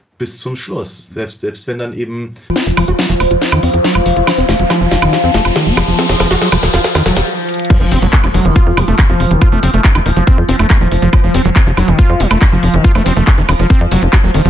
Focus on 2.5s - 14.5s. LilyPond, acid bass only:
\new Staff \with { instrumentName = "Acid bass" } { \clef bass \time 4/4 \tempo 4 = 140 c'16 r16 f16 ges'16 ges16 f16 r16 f'16 r16 ees16 c'16 r16 ges16 a16 f16 f'16 | f16 c'16 a16 ges16 f16 f16 r16 ees16 f16 c'16 a16 r16 ees16 c'16 f16 f16 | c'16 r16 f16 ges'16 ges16 f16 r16 f'16 r16 ees16 ges16 r4 r16 | f16 f16 c'16 ges16 r16 f16 ges16 ees16 f'8 f16 a16 ees16 f8 ees16 |
f'16 a16 c'16 a16 r16 ees16 ees16 f16 c'16 r16 c'16 a16 a16 f16 r16 f16 | f16 f16 c'16 ges16 r16 f16 ges16 ees16 f'8 f16 a16 ees16 f8 ees16 | f'16 a16 c'16 a16 r16 ees16 ees16 f16 c'16 r16 ges16 r16 ges'16 ges16 ees16 f16 | }